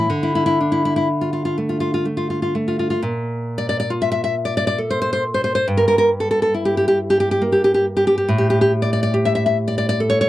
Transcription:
0.10 D3
0.23 E4
0.35 E4
0.46 E4
0.61 D4
0.72 E4
0.85 E4
0.96 E4
1.21 F4
1.33 F4
1.45 F4
1.58 A3
1.69 F4
1.80 F4
1.94 F4
2.05 A3
2.17 F4
2.30 F4
2.42 F4
2.55 A3
2.68 F4
2.79 F4
2.90 F4
3.02 A#2
3.58 D5
3.69 D5
3.80 D5
3.90 F4
4.02 E5
4.12 E5
4.24 E5
4.45 D5
4.57 D5
4.67 D5
4.78 A4
4.90 C5
5.02 C5
5.13 C5
5.34 C5
5.44 C5
5.55 C5
5.68 G2
5.77 A#4
5.88 A#4
5.98 A#4
6.20 A4
6.31 A4
6.42 A4
6.54 E4
6.65 G4
6.77 G4
6.88 G4
7.10 G4
7.20 G4
7.31 G4
7.42 A#3
7.52 G4
7.64 G4
7.74 G4
7.97 G4
8.07 G4
8.18 G4
8.29 A2
8.38 G4
8.50 G4
8.61 G4
8.82 D5
8.93 D5
9.03 D5
9.14 G4
9.25 E5
9.35 E5
9.46 E5
9.68 D5
9.78 D5
9.89 D5
10.00 A4
10.10 C#5
10.21 C#5

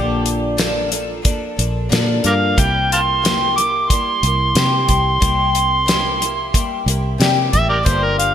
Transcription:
Already playing: A#1 A#2 D3 F3 A#3 D4 G4 A4
0.26 closed hi-hat
0.57 A#2 D3 F3 A#3 D4 A4, snare, closed hi-hat
0.89 F3 A#3 D4 A4, closed hi-hat
1.22 F3 A#3 D4 A4, kick, closed hi-hat
1.56 A#1 F3 A#3 D4 A4, closed hi-hat
1.89 A#2 D3 F3 A#3 D4 A4, snare, closed hi-hat
2.24 G2 A#4 D5 F5, closed hi-hat
2.57 C2 C3 G3 A#3 E4 G4 G5, kick, closed hi-hat
2.92 F5 A5 C6, closed hi-hat
3.22 C3 G3 A#3 E4 G4, closed hi-hat
3.26 snare
3.56 A#3 E4 G4 D6, closed hi-hat
3.88 G3 A#3 E4 C6, kick, closed hi-hat
3.93 G4
4.23 C2 A#3 E4 G4, closed hi-hat
4.55 C3 G3 A#3 E4 G4, snare, closed hi-hat
4.89 C2 C6, kick, closed hi-hat
5.20 C2 C3 G3 A#3 E4 G4, kick, closed hi-hat
5.55 closed hi-hat
5.86 C3 G3 A#3 E4 G4, snare, closed hi-hat
6.20 A#3 E4 G4, closed hi-hat
6.53 G3 A#3 E4 G4, kick, closed hi-hat
6.86 C2 A#3 E4 G4, closed hi-hat
7.18 C3 G3 A#3 E4 G4, snare, closed hi-hat
7.53 A1 E5, kick, closed hi-hat
7.69 G4 A#4 D5
7.83 G1 G2 D3 F3 A#3 D4 G4 C5, kick, closed hi-hat
8.04 A#4
8.19 F5, closed hi-hat

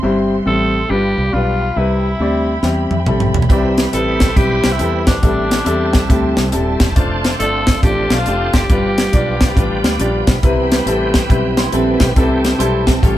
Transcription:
Already playing: C6
0.03 G1 G2 G3 C4 E4 C5 E5 G5
0.46 A1 G3 C4 E4 A4 C5
0.89 G1 G2 G3 D4 F4 G4 B4 D5 F5 B5
1.18 C2
1.32 B1 G3 D4 F4 B4
1.76 C2 C3 G3 C4 E4 B4 E5
2.19 D2 G3 C4 E4 D5
2.63 E2 G3 C4 E4 G4, snare
2.91 F2 E5, high tom
3.00 G5
3.06 A#1 G3 C4 E4 A4 B5, mid tom
3.20 mid tom
3.34 B1, floor tom
3.42 floor tom
3.49 C2 C3 G3 C4 E4 B4 D5, kick, closed hi-hat
3.78 snare, closed hi-hat
3.93 A1 G3 C4 E4 A4 B4, closed hi-hat
4.20 kick, snare, closed hi-hat
4.36 B1 G3 C4 E4 G4 B4, kick, closed hi-hat
4.64 C2, snare, closed hi-hat
4.72 E4
4.79 E2 G3 C4 E4 A4, closed hi-hat
5.07 D4, kick, snare, closed hi-hat
5.22 A1 A2 G3 B3 C4 E4 A4 C5 G5 A5, kick, closed hi-hat
5.30 C4
5.51 snare, closed hi-hat
5.65 E2 G3 C4 E4 A4, closed hi-hat
5.93 kick, snare, closed hi-hat
6.09 D2 G3 C4 E4 A4, kick, closed hi-hat
6.37 C2, snare, closed hi-hat
6.52 D#1 G3 C4 E4 A4, closed hi-hat
6.80 kick, snare, closed hi-hat
6.96 F1 F3 A3 C4 D4 F4 A4 C5 D5 F5 C6, kick, closed hi-hat
7.24 snare, closed hi-hat
7.39 G1 A3 D4 F4 A4 D5, closed hi-hat
7.67 kick, snare, closed hi-hat
7.83 A1 A3 D4 F4 G4 D5, kick, closed hi-hat
8.10 B1, snare, closed hi-hat
8.19 F4
8.26 F1 A3 D4 F4 G4, closed hi-hat
8.53 F#1 G4, kick, snare, closed hi-hat
8.69 G1 G2 F3 G3 B3 D4 F4 G4 B4 G5 B5, kick, closed hi-hat
8.98 snare, closed hi-hat
9.12 B1 G3 D4 F4 D5, kick, closed hi-hat
9.41 kick, snare, closed hi-hat
9.56 A1 G3 D4 F4 B4, kick, closed hi-hat
9.84 D2, snare, closed hi-hat
9.99 A#1 G3 D4 F4 D5, closed hi-hat
10.27 B1, kick, snare, closed hi-hat
10.43 C2 C3 E3 G3 B3 C4 E4 G4 B4 E5 G5, kick, closed hi-hat
10.72 snare, closed hi-hat
10.86 A1 G3 C4 E4 A4, closed hi-hat
11.14 kick, snare, closed hi-hat
11.29 B1 G3 C4 E4 B4, kick, closed hi-hat
11.57 E4 C5, snare, closed hi-hat
11.72 A#1 G3 C4 E4 A4, closed hi-hat
12.00 B1 B3 G4, kick, snare, closed hi-hat
12.16 C2 C3 E3 G3 A3 B3 C4 E4 G4 A4 G5 A5, kick, closed hi-hat
12.23 C4
12.45 snare, closed hi-hat
12.59 B1 G3 C4 E4 A4 C5, closed hi-hat
12.87 C4 A4, kick, snare, closed hi-hat
13.02 A1 A2 F3 G3 A3 C#4 F4 G4 A4 C#5 F5, kick, closed hi-hat
13.08 G4

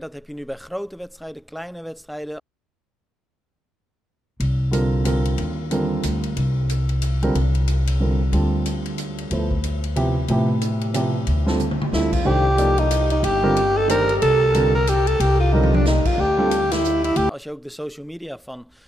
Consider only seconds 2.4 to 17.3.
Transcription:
4.40 C2, ride
4.71 D3 G3 C4 F4 A#4, hi-hat pedal, ride
5.04 D3 G3 C4 F4 A#4, hi-hat pedal, ride
5.25 ride
5.38 D#2, ride
5.71 D3 G3 C4 F4 A#4, hi-hat pedal, ride
6.03 D2, hi-hat pedal, ride
6.24 ride
6.37 C2, ride
6.69 hi-hat pedal, ride
6.89 ride
7.02 hi-hat pedal, ride
7.22 D3 G3 C4 F4 A#4, ride
7.35 C2, ride
7.55 ride
7.68 hi-hat pedal, ride
7.87 ride
8.00 D3 G3 C4 F4 A#4
8.32 D2 D3 G3 C4 F4 A4, ride
8.66 hi-hat pedal, ride
8.86 ride
8.98 hi-hat pedal, ride
9.18 ride
9.31 D2 F3 B3 E4 A4 C5, ride
9.51 kick
9.64 hi-hat pedal, ride
9.84 ride
9.96 C3 F3 B3 E4 G4, ride
10.28 A2 C3 F3 B3 E4 G4, ride
10.61 hi-hat pedal, ride
10.81 ride
10.94 C3 F3 B3 E4 G4, hi-hat pedal, ride
11.27 D2, ride
11.46 D3 G3 C4 F4 A4, snare
11.59 hi-hat pedal, mid tom
11.71 mid tom
11.81 mid tom
11.92 D2 D3 G3 C4 E4 F4 A4, snare
12.12 F4, kick, crash
12.25 C2 D#3 A3 D4 G4 C5
12.58 F3 A#3 D#4 A4 D5, hi-hat pedal, ride
12.78 D#4, ride
12.91 hi-hat pedal, ride
13.10 D#4, ride
13.23 G1 G4, ride
13.43 D3 G3 C4 F4 A#4
13.57 ride
13.77 A4
13.88 D#3 A3 D4 G4 A#4 C5, hi-hat pedal, ride
14.09 ride
14.22 C2 A4, ride
14.54 D3 G3 C4 F4 A#4, hi-hat pedal, ride
14.75 A#4
14.87 G4, hi-hat pedal, ride
15.07 A4, ride
15.20 C2 G4, ride
15.40 F4
15.53 D3 G3 C4 D#4 F4 A#4, high tom
15.63 high tom
15.74 D4, high tom
15.85 D#4, snare, hi-hat pedal
16.05 F4, muted upright bass stroke, kick, crash
16.18 D2 G4
16.38 D3 G3 C4 F4 A4
16.51 hi-hat pedal, ride
16.71 E4, snare, ride
16.84 hi-hat pedal
17.04 E4, ride
17.16 D2 G4, ride

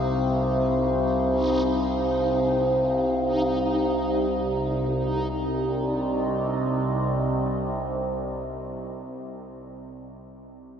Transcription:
Already playing: C2 C3 C4 D#4 G4 C5 F5
4.89 C2 C3 C4
5.07 G4
5.22 D5
5.39 D#5

